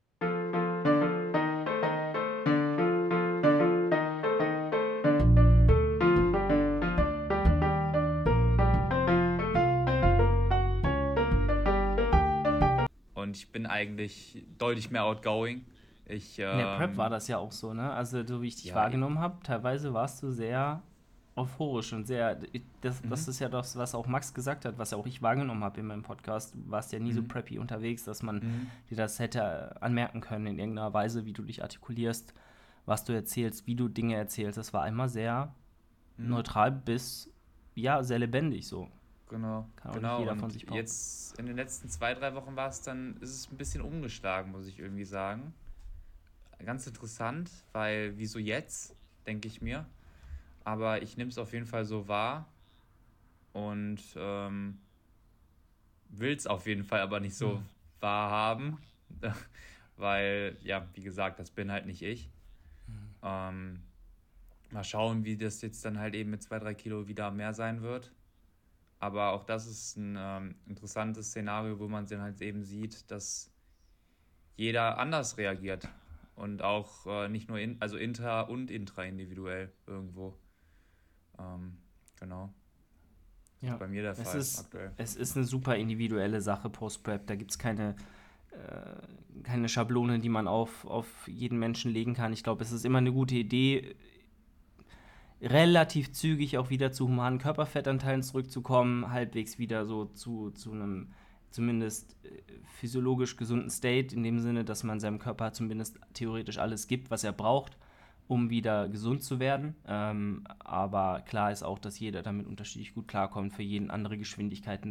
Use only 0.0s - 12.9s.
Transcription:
X:1
M:4/4
L:1/8
Q:1/4=186
K:Bb
V:1 name="Grand piano"
z [F,FA]2 [F,FA]2 [D,Dd] [F,FA]2 | [E,Ee]2 [A,Ac] [E,Ee]2 [A,Ac]2 [D,Dd]- | [D,Dd] [F,FA]2 [F,FA]2 [D,Dd] [F,FA]2 | [E,Ee]2 [A,Ac] [E,Ee]2 [A,Ac]2 [D,Dd] |
z [Dd]2 [A,A]2 [F,F]2 [G,G] | [D,D]2 [F,F] [Dd]2 [G,G] [Dd] [G,G]- | [G,G] [Dd]2 [B,B]2 [G,G]2 [Cc] | [F,F]2 [A,A] [Ff]2 [Cc] [Ff] [B,B]- |
[B,B] [_G_g]2 [_D_d]2 [B,B]2 [=D=d] | [G,G]2 [B,B] [Gg]2 [Dd] [Gg] [B,B] |]
V:2 name="Upright bass" clef=bass
z8 | z8 | z8 | z8 |
B,,,3 D,,3 G,,,2- | G,,,3 D,,3 E,,2- | E,,3 B,,,3 F,,,2- | F,,,3 C,,3 _G,,,2- |
_G,,,3 _D,,3 =G,,,2- | G,,,3 D,,3 C,,2 |]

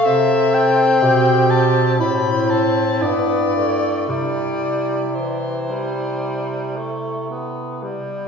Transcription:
X:1
M:4/4
L:1/8
Q:1/4=57
K:C
V:1 name="Soprano saxophone"
e g2 a b a d2 | d2 c4 z2 |]
V:2 name="Clarinet"
A2 G2 E4 | E6- E z |]
V:3 name="Tenor saxophone"
C4 C2 B, A, | G,2 E, G,2 A, B, G, |]
V:4 name="Bass clarinet" clef=bass
C,2 B,,2 A,,2 G,,2 | C,6- C, z |]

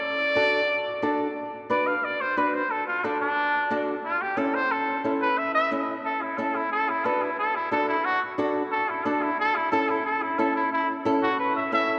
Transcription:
X:1
M:4/4
L:1/8
Q:1/4=180
K:D
V:1 name="Trumpet"
d6- d z | z2 d =f d =c B c | A =F D D4 z | =F G A =c A2 z B |
e e z2 A E A E | A E A E A E A E | F z3 A E A E | A E A E A E A E |
E z2 F B e e2 |]
V:2 name="Nylon-string guitar"
z2 [DFA] z3 [DFA] z | z2 [DFB] z3 [DFB] z | z2 [DFA] z3 [DFA] z | z2 [CEA] z3 [CEA] z |
z2 [CEA] z3 [CEA] z | z2 [DFB] z3 [DFA] z | z2 [DFA] z3 [DFA] z | z2 [CEA] z3 [CEA] z |
z2 [CEA] z3 [CEA] z |]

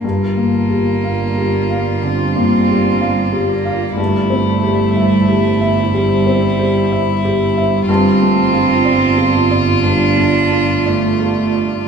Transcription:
X:1
M:4/4
L:1/8
Q:1/4=61
K:Gdor
V:1 name="Felt piano"
(3G,, B, G (3f G f (3D, B, G (3f G f | (3G,, C G (3e G e (3G, C G (3e G e | (3G,, A, F (3d F d (3G,, A, F (3d F d |]
V:2 name="Ambient pad"
[G,Fd]8 | [G,Ec]8 | [A,Fd]8 |]
V:3 name="Violin"
F8 | E8 | F8 |]
V:4 name="Cello"
B,4 C3 B, | A,4 G,3 z | C4 D2 A,2 |]
V:5 name="Double bass" clef=bass
G,,,8 | G,,,8 | G,,,8 |]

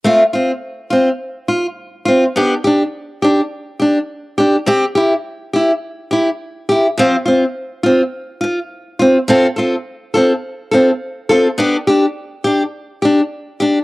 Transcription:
X:1
M:4/4
L:1/8
Q:1/4=104
K:F
V:1 name="Steel-string acoustic guitar"
[A,CF] [CF] z [CF] z F z [CF] | [=B,DG] [DG] z [DG] z [DG] z [DG] | [CG] [EG] z [EG] z [EG] z [EG] | [F,CF] [CF] z [CF] z F z [CF] |
[CFA] [CFA] z [CFA] z [CFA] z [CFA] | [=B,DG] [DG] z [DG] z [DG] z [DG] |]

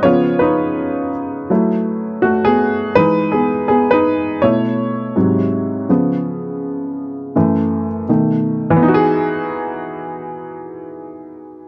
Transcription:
X:1
M:4/4
L:1/16
Q:"Swing 16ths" 1/4=82
K:E
V:1 name="Upright piano"
[^Ec]2 [DB]8- [DB]2 [A,F] [B,G]3 | B2 [B,G]2 [B,G] [DB]3 c8- | c12 z4 | [E,B,DFG]16 |]
V:2 name="Upright piano" clef=bass
[C,^E,B,]6 z2 [F,A,=E]6 z2 | [E,G,D]2 z6 [B,,A,E]4 [G,,^B,,F,]4 | [C,^E,B,]8 [F,,=E,A,]2 z2 [B,,D,A,]4 | z16 |]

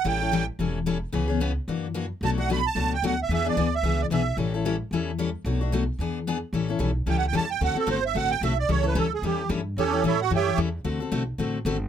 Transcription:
X:1
M:4/4
L:1/8
Q:"Swing" 1/4=222
K:Amix
V:1 name="Accordion"
g3 z4 z | z8 | a f b a2 g f e | e d2 e2 d e2 |
z8 | z8 | z4 (3g f g a g | f A =c e f g e d |
c B A ^G =G2 z2 | [CGAc]2 [EAce] [Ff] [Gceg]2 z2 | z8 |]
V:2 name="Steel-string acoustic guitar"
[E,G,CEA] [CEA] [E,G,CEA] z [E,G,CEA] z [E,G,CEA] z | [C,E,B,C^G] [B,CG] [C,E,B,CG] z [E,^A,DF] z [E,A,DF] z | [B,,F,A,DF] [A,DF] [B,,F,A,DF] z [B,,F,A,DF] z [B,,F,A,DF] z | [E,B,D^G] [B,DG] [E,B,DG] z [E,B,DG] z [E,B,DG] z |
[E,G,CEA] [CEA] [E,G,CEA] z [E,G,CEA] z [E,G,CEA] z | [B,,F,A,DF] [A,DF] [B,,F,A,DF] z [E,B,D^G] z [E,B,DG] z | [E,G,CEA] [CEA] [E,G,CEA] z [E,G,CEA] z [E,G,CEA] z | [D,A,=CFA] [CFA] [D,A,CFA] z [D,A,CFA] z [D,A,CFA] z |
[E,G,CEA] [CEA] [E,G,CEA] z [E,G,CEA] z [E,G,CEA] z | [E,G,CEA] [CEA] [E,G,CEA] z [E,G,CEA] z [E,G,CEA] z | [D,A,=CFA] [CFA] [D,A,CFA] z [D,A,CFA] z [D,A,CFA] z |]
V:3 name="Upright bass" clef=bass
A,,,4 E,,,4 | C,,4 F,,4 | B,,,4 C,,2 D,,2 | E,,2 D,,2 C,,2 B,,,2 |
A,,,4 E,,4 | B,,,4 E,,4 | A,,,2 B,,,2 C,,2 E,,2 | D,, z G,,,2 A,,,2 B,,,2 |
C,,2 D,,2 E,,2 G,,2 | E,,2 A,,2 F,,2 E,,2 | D,,2 B,,,2 A,,,2 G,,,2 |]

